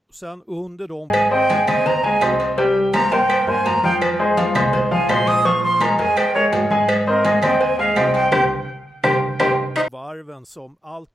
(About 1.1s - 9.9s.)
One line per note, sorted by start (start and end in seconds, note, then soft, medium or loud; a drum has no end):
1.10 1.62 G#1 loud
1.10 1.25 G#3 medium
1.10 1.25 G#4 medium
1.10 1.25 G#5 medium
1.10 cowbell loud
1.10 low agogo loud
1.10 claves medium
1.14 1.31 G#5 medium
1.14 high conga soft
1.31 1.46 C4 medium
1.31 1.46 C5 medium
1.31 1.47 D#5 medium
1.31 1.65 G5 loud
1.31 high conga soft
1.49 1.64 G#3 medium
1.49 1.65 G#4 medium
1.49 1.65 G#5 medium
1.49 cowbell medium
1.49 high conga medium
1.49 low timbale medium
1.49 low agogo loud
1.67 2.17 D#2 medium
1.67 1.97 C4 medium
1.67 1.98 C5 medium
1.67 1.98 D#5 medium
1.67 1.88 G#5 loud
1.67 cowbell medium
1.67 high conga soft
1.67 low conga medium
1.67 low agogo loud
1.67 claves medium
1.86 2.05 A#5 loud
1.86 cowbell loud
1.86 high conga soft
1.86 low conga medium
2.04 2.19 G#3 medium
2.04 2.19 G#4 medium
2.04 2.22 G#5 loud
2.04 2.19 G#5 medium
2.04 high conga soft
2.21 3.05 C2 medium
2.21 2.51 C4 medium
2.21 2.52 C5 medium
2.21 2.52 D#5 medium
2.21 cowbell medium
2.21 high conga soft
2.21 low timbale medium
2.21 low agogo loud
2.21 claves medium
2.40 cowbell medium
2.40 high conga soft
2.40 low agogo medium
2.58 2.87 G3 medium
2.58 2.87 G4 medium
2.58 2.88 G5 medium
2.58 cowbell loud
2.58 high conga soft
2.76 high conga soft
2.94 3.09 A#3 medium
2.94 3.09 A#4 medium
2.94 3.09 C5 medium
2.94 3.14 A#5 loud
2.94 cowbell medium
2.94 high conga medium
2.94 low timbale medium
2.94 low agogo loud
2.94 claves medium
3.11 3.45 G2 medium
3.11 3.41 A#3 medium
3.11 3.42 A#4 medium
3.11 3.42 C5 medium
3.11 3.48 G5 medium
3.11 cowbell medium
3.30 cowbell loud
3.30 high conga soft
3.30 low agogo medium
3.30 claves medium
3.47 3.64 G2 medium
3.47 3.77 A#3 medium
3.47 3.77 A#4 medium
3.47 3.77 C5 medium
3.47 3.68 G#5 loud
3.47 high conga soft
3.65 4.49 F2 medium
3.65 3.84 A#5 medium
3.65 cowbell medium
3.65 high conga soft
3.65 low timbale medium
3.65 low agogo medium
3.83 4.13 F3 medium
3.83 4.13 F4 medium
3.83 4.13 F5 medium
3.83 3.95 G5 loud
3.83 high conga medium
4.02 cowbell loud
4.02 high conga soft
4.02 low agogo loud
4.02 claves medium
4.19 4.34 G#3 medium
4.19 4.34 G#4 medium
4.19 4.35 C5 medium
4.19 high conga soft
4.37 4.52 F3 medium
4.37 4.52 F4 medium
4.37 4.52 F5 medium
4.37 cowbell medium
4.37 high conga medium
4.37 low timbale medium
4.37 low agogo medium
4.55 5.05 C2 medium
4.55 4.85 G#3 medium
4.55 4.85 G#4 medium
4.55 4.85 C5 medium
4.55 cowbell medium
4.55 high conga soft
4.55 low conga medium
4.55 low agogo loud
4.55 claves medium
4.73 cowbell loud
4.73 high conga soft
4.73 low conga medium
4.91 5.06 F3 medium
4.91 5.06 F4 medium
4.91 5.06 F5 medium
4.91 5.11 G#5 medium
4.91 high conga soft
5.09 5.93 A#1 medium
5.09 5.39 G#3 medium
5.09 5.39 G#4 medium
5.09 5.39 C5 medium
5.09 5.29 C6 loud
5.09 cowbell medium
5.09 high conga soft
5.09 low timbale medium
5.09 low agogo loud
5.09 claves medium
5.27 5.47 D#6 loud
5.27 cowbell medium
5.27 high conga soft
5.27 low agogo medium
5.45 5.75 F3 medium
5.45 5.75 F4 medium
5.45 5.75 F5 medium
5.45 5.63 C#6 loud
5.45 cowbell loud
5.45 high conga soft
5.63 5.83 C6 loud
5.63 high conga soft
5.80 5.96 G#3 medium
5.80 5.96 G#4 medium
5.80 5.96 A#4 medium
5.80 5.99 A#5 medium
5.80 cowbell medium
5.80 high conga loud
5.80 low timbale medium
5.80 low agogo loud
5.80 claves medium
5.98 6.49 F2 medium
5.98 6.28 G#3 medium
5.98 6.28 G#4 medium
5.98 6.29 A#4 medium
5.98 6.18 G#5 loud
5.98 cowbell medium
5.98 high conga soft
6.16 6.34 G5 medium
6.16 cowbell loud
6.16 high conga soft
6.16 low agogo loud
6.16 claves medium
6.35 6.64 G#3 medium
6.35 6.65 G#4 medium
6.35 6.65 A#4 medium
6.35 6.45 C#5 medium
6.35 high conga soft
6.52 7.36 G#2 medium
6.52 cowbell medium
6.52 high conga soft
6.52 low timbale loud
6.52 low agogo medium
6.70 7.00 G#3 medium
6.70 7.01 G#4 medium
6.70 7.01 G#5 medium
6.70 high conga medium
6.89 cowbell loud
6.89 high conga soft
6.89 low agogo loud
6.89 claves medium
7.07 7.22 C4 medium
7.07 7.27 A#4 medium
7.07 7.22 C5 medium
7.07 7.22 D#5 medium
7.07 high conga soft
7.25 7.40 G#3 medium
7.25 7.40 G#4 medium
7.25 7.42 D#5 medium
7.25 7.40 G#5 medium
7.25 cowbell medium
7.25 high conga loud
7.25 low timbale medium
7.25 low agogo medium
7.42 7.92 D#2 loud
7.42 7.72 C4 medium
7.42 7.73 C5 medium
7.42 7.73 D#5 medium
7.42 7.63 G5 loud
7.42 cowbell medium
7.42 high conga soft
7.42 low conga medium
7.42 low agogo loud
7.42 claves medium
7.61 7.79 G#5 loud
7.61 cowbell loud
7.61 high conga soft
7.79 7.93 G#3 medium
7.79 7.93 G#4 medium
7.79 7.98 F5 loud
7.79 7.94 G#5 medium
7.79 high conga soft
7.96 8.29 C2 medium
7.96 8.26 C4 medium
7.96 8.26 C5 medium
7.96 8.26 D#5 medium
7.96 8.14 G5 medium
7.96 cowbell medium
7.96 high conga soft
7.96 low timbale medium
7.96 low agogo loud
7.96 claves medium
8.14 8.31 G5 loud
8.14 cowbell medium
8.14 high conga soft
8.14 low agogo medium
8.32 8.45 C2 loud
8.32 8.44 G4 loud
8.32 8.44 A#4 loud
8.32 8.44 C5 loud
8.32 8.43 G5 loud
8.32 cowbell loud
8.32 low conga loud
8.32 high timbale medium
8.32 claves loud
9.04 9.17 C2 loud
9.04 9.15 G4 loud
9.04 9.15 A#4 loud
9.04 9.15 C5 loud
9.04 9.15 G5 loud
9.04 cowbell loud
9.04 low conga loud
9.04 high timbale medium
9.04 claves loud
9.39 9.53 C2 loud
9.39 9.51 G4 loud
9.39 9.51 A#4 loud
9.39 9.51 C5 loud
9.39 9.51 G5 medium
9.39 cowbell loud
9.39 low conga medium
9.39 high timbale loud
9.39 claves loud
9.76 9.81 D#4 loud
9.76 9.82 C5 medium
9.76 high bongo medium
9.76 high conga soft
9.76 high timbale medium
9.76 claves medium